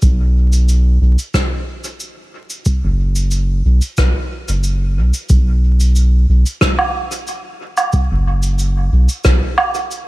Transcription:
0.02 sub bass B1, kick, cabasa
0.53 cabasa
0.69 cabasa
1.01 sub bass B1
1.19 cabasa
1.34 kick, cross-stick, cabasa
1.84 cabasa
2.00 cabasa
2.50 cabasa
2.65 kick, cabasa
2.84 sub bass F#1
3.16 cabasa
3.31 cabasa
3.65 sub bass B1
3.82 cabasa
3.97 sub bass B1, kick, cross-stick, cabasa
4.48 sub bass F#1, cabasa
4.64 cabasa
4.97 sub bass B1
5.14 cabasa
5.29 sub bass B1, kick, cabasa
5.80 cabasa
5.96 cabasa
6.29 sub bass B1
6.46 cabasa
6.61 kick, cross-stick, cabasa
6.79 low woodblock
7.12 cabasa
7.27 cabasa
7.77 cabasa, low woodblock
7.92 kick, cabasa
8.11 sub bass F#1
8.43 cabasa
8.59 cabasa
8.92 sub bass B1
9.09 cabasa
9.24 sub bass B1, kick, cross-stick, cabasa
9.58 low woodblock
9.74 cabasa
9.91 cabasa

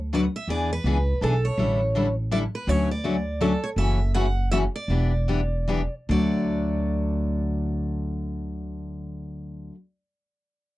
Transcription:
Already playing: upright bass D2
0.13 steel-string acoustic guitar D3 F#3 A3 D4 F#4 B4 D5
0.36 steel-string acoustic guitar E5
0.48 upright bass E2, steel-string acoustic guitar E3 B3 D4 G#4 D5
0.73 steel-string acoustic guitar B4
0.84 upright bass C#2, steel-string acoustic guitar E3 B3 D4 G#4
1.21 upright bass B1, steel-string acoustic guitar E3 B3 D4 G#4 A4
1.45 steel-string acoustic guitar C#5
1.58 upright bass A1, steel-string acoustic guitar D3 G3 D4 E4 A4
1.95 steel-string acoustic guitar D3 G3 D4 E4 A4
2.31 steel-string acoustic guitar D3 G3 D4 E4 A4 D5
2.55 steel-string acoustic guitar B4
2.67 upright bass D2, steel-string acoustic guitar D3 F#3 A3 C#4 F#4 C#5
2.91 steel-string acoustic guitar D5
3.04 steel-string acoustic guitar D3 F#3 A3 C#4 F#4
3.41 steel-string acoustic guitar D3 F#3 A3 C#4 F#4 A4
3.64 steel-string acoustic guitar C#5
3.76 upright bass F#1, steel-string acoustic guitar C#3 E3 A3 C#4 F#4 E5
4.14 steel-string acoustic guitar C#3 E3 A3 C#4 F#4 F#5
4.51 steel-string acoustic guitar C#3 E3 A3 C#4 F#4 E5
4.76 steel-string acoustic guitar D5
4.88 upright bass E1, steel-string acoustic guitar E3 B3 D4 G4
5.28 steel-string acoustic guitar E3 B3 D4 G4
5.68 steel-string acoustic guitar E3 B3 D4 G4
6.09 upright bass D2, steel-string acoustic guitar D3 F#3 A3 F#4 D5

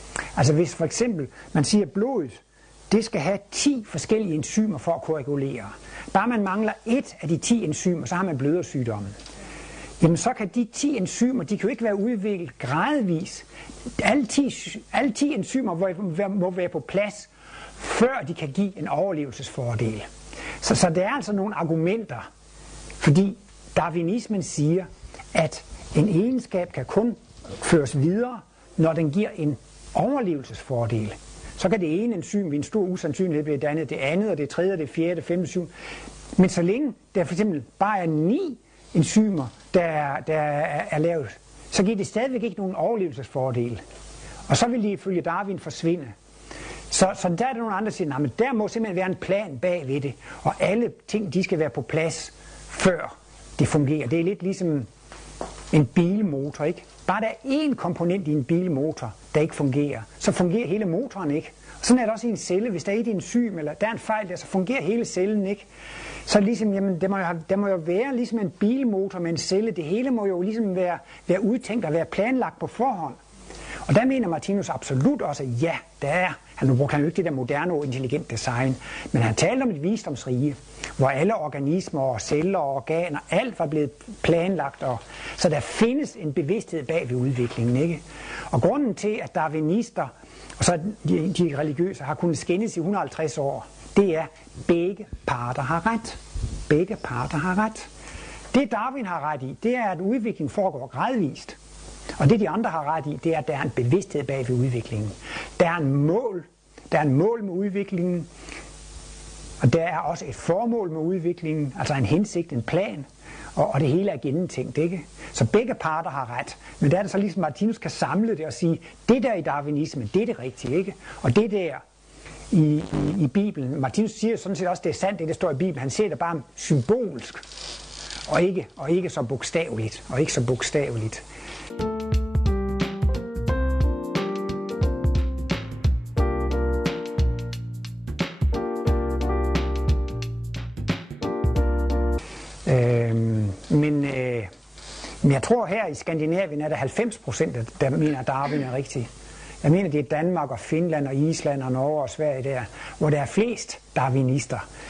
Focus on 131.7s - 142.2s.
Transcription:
Already playing: grand piano A#4
131.79 upright bass D2, grand piano A3 A4, closed hi-hat, high conga, low conga, shaker
132.00 closed hi-hat, shaker
132.12 kick, closed hi-hat, shaker
132.35 kick, shaker
132.46 upright bass C2, grand piano G3 G4, kick, closed hi-hat, shaker
132.69 high conga, shaker
132.80 snare, closed hi-hat, shaker
133.02 kick, high conga, shaker
133.09 grand piano C5
133.14 grand piano A#3 A#4, closed hi-hat, low conga, shaker
133.35 upright bass A#1, shaker
133.47 upright bass C2, grand piano C4 C5, kick, closed hi-hat, shaker
133.70 shaker
133.80 grand piano F3 A#3 D4, kick, closed hi-hat, high conga, shaker
134.04 shaker
134.15 grand piano G3 G4, snare, closed hi-hat, high conga, shaker
134.36 closed hi-hat, shaker
134.49 closed hi-hat, high conga, low conga, shaker
134.69 grand piano A#3 A#4, closed hi-hat, shaker
134.81 upright bass C3, grand piano F3 A#3 C4 D4 C5, kick, closed hi-hat, shaker
135.04 kick, shaker
135.15 upright bass C2, kick, snare, closed hi-hat, shaker
135.38 high conga, shaker
135.50 upright bass A1, snare, closed hi-hat, shaker
135.72 high conga, shaker
135.84 upright bass A#1, kick, closed hi-hat, low conga, shaker
136.06 shaker
136.17 upright bass C2, grand piano A#3 D4 F4 G4, kick, closed hi-hat, shaker
136.40 shaker
136.50 grand piano A#3 D4 F4 A#4, closed hi-hat, shaker
136.73 shaker
136.85 snare, closed hi-hat, shaker
137.06 closed hi-hat, shaker
137.18 upright bass A#1, kick, closed hi-hat, high conga, low conga, shaker
137.39 closed hi-hat, shaker
137.53 closed hi-hat, shaker
137.74 shaker
137.85 closed hi-hat, shaker
138.07 upright bass D2, high conga, shaker
138.19 snare, closed hi-hat, shaker
138.41 kick, high conga, shaker
138.52 grand piano A#3 D4 F4 G4, closed hi-hat, low conga, shaker
138.76 shaker
138.85 upright bass C2, grand piano A#3 D4 F4 G4, kick, closed hi-hat, shaker
139.10 shaker
139.20 grand piano A#3 D4 F4 F#4, closed hi-hat, shaker
139.29 grand piano G4
139.44 shaker
139.55 snare, closed hi-hat, shaker
139.76 closed hi-hat, shaker
139.88 kick, closed hi-hat, high conga, low conga, shaker
140.08 upright bass A#1, closed hi-hat, shaker
140.22 closed hi-hat, shaker
140.44 shaker
140.54 snare, closed hi-hat, shaker
140.77 upright bass G#1, high conga, shaker
140.88 snare, closed hi-hat, shaker
141.11 high conga, shaker
141.21 grand piano A#3 D4 F4 G4, closed hi-hat, low conga, shaker
141.44 upright bass A#1, kick, shaker
141.55 upright bass C2, grand piano A#3 D4 F4 A#4, kick, closed hi-hat, shaker
141.79 shaker
141.89 grand piano A#3 D4 F4 A#4, closed hi-hat, shaker
142.13 shaker

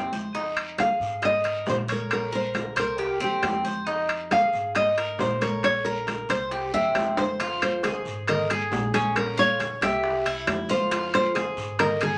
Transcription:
Already playing: upright bass F2, cuban tres C4
0.12 cuban tres C5, high conga, short guiro
0.35 cuban tres D#4, high bongo, high conga, long guiro
0.57 high conga, high timbale
0.78 cuban tres G#4, nylon-string guitar F5, high bongo, high conga, high timbale, low timbale, short guiro
1.00 upright bass G#2, high conga, short guiro
1.22 cuban tres D#5, nylon-string guitar D#5, high bongo, high conga, high timbale, long guiro
1.44 cuban tres A#4, high conga, high timbale
1.66 upright bass A#1, nylon-string guitar C5, high bongo, low bongo, high conga, low timbale, short guiro
1.88 nylon-string guitar A#4, cuban tres C#5, high conga, high timbale, short guiro
2.10 nylon-string guitar A#4, high bongo, high timbale, long guiro
2.33 cuban tres A#4, nylon-string guitar C5, high bongo, high conga
2.54 high bongo, high conga, high timbale, low timbale, short guiro
2.76 upright bass C2, nylon-string guitar A#4, cuban tres C5, high bongo, high conga, high timbale, short guiro
2.98 cuban tres G4, high bongo, high conga, long guiro
3.20 upright bass E2, cuban tres C4, nylon-string guitar G4, high conga
3.42 upright bass F2, high bongo, low bongo, high conga, high timbale, low timbale, short guiro
3.64 cuban tres C5, high conga, short guiro
3.87 cuban tres D#4, high bongo, high conga, long guiro
4.09 high conga, high timbale
4.31 cuban tres G#4, nylon-string guitar F5, high bongo, high conga, high timbale, low timbale, short guiro
4.53 upright bass G#2, high conga, short guiro
4.75 cuban tres D#5, nylon-string guitar D#5, high bongo, high conga, high timbale, long guiro
4.98 cuban tres A#4, high conga, high timbale
5.18 upright bass A#1, nylon-string guitar C5, high bongo, low bongo, high conga, low timbale, short guiro
5.41 nylon-string guitar A#4, cuban tres C#5, high conga, high timbale, short guiro
5.63 nylon-string guitar C#5, high bongo, high conga, high timbale, long guiro
5.85 nylon-string guitar A#4, cuban tres A#4, high bongo, high conga
6.07 high bongo, high conga, high timbale, low timbale, short guiro
6.29 upright bass C2, nylon-string guitar C5, cuban tres C5, high bongo, high conga, high timbale, short guiro
6.51 cuban tres G4, high bongo, high conga, long guiro
6.73 upright bass E2, cuban tres C4, nylon-string guitar E5, high bongo, high conga
6.95 upright bass F2, high bongo, low bongo, high conga, high timbale, low timbale, short guiro
7.17 cuban tres C5, nylon-string guitar C5, high conga, high timbale, short guiro
7.39 cuban tres F4, high bongo, high timbale, long guiro
7.61 nylon-string guitar C5, high bongo, high conga, high timbale
7.83 cuban tres G#4, high bongo, high conga, high timbale, low timbale, short guiro
8.05 upright bass G#2, high bongo, high conga, short guiro
8.27 nylon-string guitar A#4, cuban tres D#5, high bongo, high conga, low conga, high timbale, long guiro
8.50 cuban tres G#4, nylon-string guitar G#4, high conga, high timbale
8.71 upright bass A#1, high bongo, low bongo, high conga, low timbale, short guiro
8.94 cuban tres C#4, nylon-string guitar G#4, high bongo, high conga, high timbale, short guiro
9.16 nylon-string guitar A#4, high bongo, high conga, high timbale, long guiro
9.38 cuban tres F4, nylon-string guitar C#5, high bongo
9.60 cuban tres C#5, high bongo, high conga, high timbale, low timbale, short guiro
9.81 upright bass C2, cuban tres G4, nylon-string guitar E5, high bongo, high timbale, short guiro
10.03 high bongo, high conga, long guiro
10.26 cuban tres E4, high conga, high timbale
10.47 upright bass F2, high bongo, low bongo, high conga, high timbale, low timbale, short guiro
10.69 cuban tres F4, nylon-string guitar C5, high bongo, high conga, short guiro
10.91 cuban tres F4, high bongo, high conga, high timbale, long guiro
11.14 nylon-string guitar C5, high conga, high timbale
11.35 cuban tres G#4, high bongo, high conga, high timbale, low timbale, short guiro
11.57 upright bass G#2, high bongo, high conga, short guiro
11.79 nylon-string guitar A#4, cuban tres D#5, high bongo, high conga, low conga, high timbale, long guiro
12.01 cuban tres G#4, nylon-string guitar G#4, high conga, low conga, high timbale

